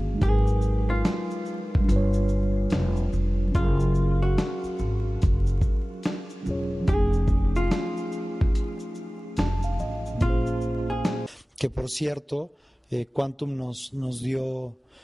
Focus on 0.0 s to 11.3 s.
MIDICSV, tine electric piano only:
0, 0, Header, 1, 2, 480
1, 0, Start_track
1, 0, Tempo, 833333
1, 123, Time_signature, 4, 2, 24, 8
1, 6488, End_track
2, 0, Start_track
2, 0, Title_t, "Tine electric piano"
2, 0, Program_c, 0, 4
2, 0, Control_c, 0, 64, 127
2, 0, Note_on_c, 0, 51, 58
2, 0, Note_on_c, 0, 58, 56
2, 0, Note_on_c, 0, 61, 52
2, 0, Note_on_c, 0, 66, 53
2, 0, Note_on_c, 0, 68, 64
2, 0, Note_on_c, 0, 77, 51
2, 80, Note_on_c, 0, 56, 67
2, 103, Note_on_c, 0, 63, 60
2, 113, Note_off_c, 0, 51, 0
2, 118, Note_off_c, 0, 58, 0
2, 122, Note_off_c, 0, 61, 0
2, 125, Note_on_c, 0, 54, 58
2, 127, Note_off_c, 0, 77, 0
2, 129, Control_c, 0, 64, 0
2, 131, Note_off_c, 0, 66, 0
2, 136, Note_off_c, 0, 68, 0
2, 149, Note_on_c, 0, 70, 58
2, 171, Note_on_c, 0, 71, 67
2, 232, Control_c, 0, 64, 127
2, 1039, Note_on_c, 0, 55, 78
2, 1042, Note_off_c, 0, 56, 0
2, 1054, Note_off_c, 0, 63, 0
2, 1061, Note_on_c, 0, 62, 71
2, 1065, Note_off_c, 0, 54, 0
2, 1077, Note_off_c, 0, 70, 0
2, 1084, Note_on_c, 0, 65, 73
2, 1088, Note_off_c, 0, 71, 0
2, 1089, Control_c, 0, 64, 0
2, 1106, Note_on_c, 0, 71, 73
2, 1129, Note_on_c, 0, 73, 84
2, 1189, Control_c, 0, 64, 127
2, 2001, Note_off_c, 0, 55, 0
2, 2002, Note_on_c, 0, 54, 60
2, 2012, Note_off_c, 0, 62, 0
2, 2024, Note_off_c, 0, 65, 0
2, 2024, Note_on_c, 0, 61, 61
2, 2035, Note_off_c, 0, 71, 0
2, 2047, Note_off_c, 0, 73, 0
2, 2047, Note_on_c, 0, 77, 59
2, 2051, Control_c, 0, 64, 0
2, 2069, Note_on_c, 0, 68, 62
2, 2092, Note_on_c, 0, 70, 71
2, 2156, Control_c, 0, 64, 127
2, 3679, Note_off_c, 0, 54, 0
2, 3690, Note_off_c, 0, 61, 0
2, 3702, Note_off_c, 0, 77, 0
2, 3703, Note_on_c, 0, 54, 58
2, 3713, Note_off_c, 0, 68, 0
2, 3715, Note_on_c, 0, 61, 56
2, 3724, Note_off_c, 0, 70, 0
2, 3727, Note_on_c, 0, 65, 53
2, 3739, Note_on_c, 0, 68, 52
2, 3748, Note_on_c, 0, 73, 63
2, 3922, Note_on_c, 0, 53, 62
2, 3938, Note_off_c, 0, 61, 0
2, 3945, Note_on_c, 0, 61, 58
2, 3953, Note_off_c, 0, 54, 0
2, 3965, Note_off_c, 0, 65, 0
2, 3968, Note_on_c, 0, 63, 55
2, 3970, Control_c, 0, 64, 0
2, 3971, Note_off_c, 0, 68, 0
2, 3976, Note_off_c, 0, 73, 0
2, 3991, Note_on_c, 0, 68, 60
2, 4013, Note_on_c, 0, 57, 73
2, 4062, Control_c, 0, 64, 127
2, 5405, Note_on_c, 0, 81, 70
2, 5542, Note_off_c, 0, 81, 0
2, 5554, Note_on_c, 0, 77, 62
2, 5638, Note_off_c, 0, 77, 0
2, 5645, Note_on_c, 0, 75, 68
2, 5839, Note_off_c, 0, 53, 0
2, 5841, Note_on_c, 0, 46, 62
2, 5851, Note_off_c, 0, 61, 0
2, 5862, Note_off_c, 0, 63, 0
2, 5862, Note_on_c, 0, 58, 62
2, 5867, Note_off_c, 0, 75, 0
2, 5874, Note_off_c, 0, 68, 0
2, 5885, Note_off_c, 0, 57, 0
2, 5886, Note_on_c, 0, 60, 45
2, 5891, Control_c, 0, 64, 0
2, 5908, Note_on_c, 0, 68, 62
2, 5924, Note_on_c, 0, 61, 59
2, 5930, Note_off_c, 0, 60, 0
2, 5930, Note_on_c, 0, 72, 70
2, 6000, Control_c, 0, 64, 127
2, 6488, Note_off_c, 0, 46, 0
2, 6488, Note_off_c, 0, 58, 0
2, 6488, Note_off_c, 0, 61, 0
2, 6488, Note_off_c, 0, 68, 0
2, 6488, Note_off_c, 0, 72, 0
2, 6488, End_track
0, 0, End_of_file